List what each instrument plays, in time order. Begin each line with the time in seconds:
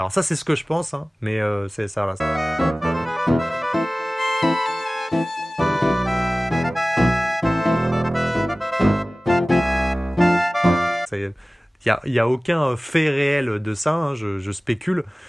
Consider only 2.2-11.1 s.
Already playing: double bass D#2, bandoneon C#5 E5
2.35 bandoneon D#5 F#5
2.58 double bass D#2, nylon-string guitar E3 A3 C4 E4, bandoneon C#5 E5
2.81 double bass E2, bandoneon A4 D5
2.93 bandoneon A4 C5
3.05 bandoneon G#4 B4
3.16 bandoneon B4 D5
3.27 double bass E2, nylon-string guitar B2 D3 G#3 B3 E4
3.39 bandoneon C5 E5
3.50 bandoneon C5 E5
3.61 bandoneon B4 D5
3.72 nylon-string guitar E3 A3 C4 E4, bandoneon A4 C5
4.19 violin C6
4.42 nylon-string guitar E3 A3 C4 E4, violin B5
4.66 violin A5
4.88 violin G#5
5.11 nylon-string guitar E3 A3 C4 E4, violin A5
5.58 double bass E2, nylon-string guitar B2 D3 G3 B3 E4, bandoneon B4 D5
5.81 double bass B1, nylon-string guitar B2 D3 G3 B3 E4
6.06 bandoneon E5 G5
6.50 double bass E2, nylon-string guitar B2 E3 G#3 B3 E4, bandoneon E5 G#5
6.64 bandoneon F5 A5
6.75 bandoneon E5 G#5
6.97 double bass B1, nylon-string guitar B2 E3 G#3 B3 E4
7.42 double bass A1, nylon-string guitar E3 A3 C4 E4, bandoneon A4 C5
7.65 double bass E1, nylon-string guitar E3 A3 C4 E4
7.91 bandoneon A4 D5
8.04 bandoneon A4 C5
8.14 bandoneon B4 E5
8.34 double bass G#1, nylon-string guitar G#3 B3 E4
8.48 bandoneon D5 F5
8.60 bandoneon C5 E5
8.71 bandoneon C5 E5
8.80 double bass G#1, nylon-string guitar G#3 B3 E4
9.26 double bass F2, nylon-string guitar C3 F3 A3 C4 F4, bandoneon F5 A5
9.49 double bass C2, nylon-string guitar C3 F3 A3 C4 F4, bandoneon E5 G#5
10.17 double bass F2, nylon-string guitar F3 A3 D4 F4, bandoneon F5 A5
10.54 bandoneon D5 F5
10.64 double bass F2, nylon-string guitar F3 A3 D4 F4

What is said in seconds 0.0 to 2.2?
Alors ça, c'est ce que je pense, hein, mais euh, c'est ça.